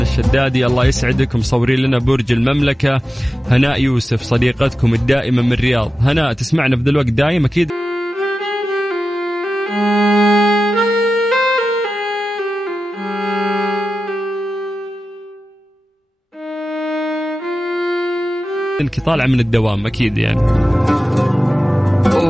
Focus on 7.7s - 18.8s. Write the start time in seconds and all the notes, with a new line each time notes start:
Already playing: F4
8.15 G4
8.41 G#4
8.65 G4
8.91 F4
9.44 G4
9.69 G#3 G#4
10.75 A#4
11.32 C5
11.58 A#4
11.84 G#4
12.38 G4
12.66 F4
12.95 G3 G#4
14.08 G4
16.36 D#4
17.42 F4
18.46 G4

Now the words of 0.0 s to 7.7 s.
الشدادي. الله يسعدك مصورين لنا برج المملكة. هناء يوسف صديقتكم الدائمة من الرياض. هناء تسمعنا في الوقت دايم؟ أكيد